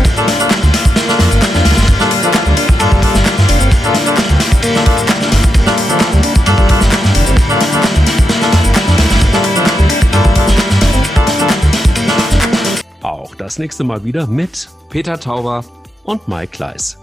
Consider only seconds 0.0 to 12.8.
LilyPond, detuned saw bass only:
\new Staff \with { instrumentName = "Detuned saw bass" } { \clef bass \time 4/4 \key c \major \tempo 4 = 131 r4 r16 d,16 r4 f,16 g,,16 r16 f,16 d,16 g,,16 | g,,16 r4 d,16 r8 g,16 g,,16 r16 g,,16 r16 g,16 f,,16 g,,16 | r4 r16 d,16 r2 g,,16 r16 | g,,16 r4 d,16 r8 g,16 g,,16 r16 g,,16 r16 g,16 f,,16 g,,16 |
r4 r16 d,16 r4 f,16 g,,16 r16 f,16 d,16 g,,16 | g,,16 r4 d,16 r8 g,16 g,,16 r16 g,,16 r16 g,16 f,,16 g,,16 | r4 r16 d,16 r4 r16 f,,16 r4 | }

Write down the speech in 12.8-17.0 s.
Auch das nächste Mal wieder mit Peter Tauber und Mike Kleiss.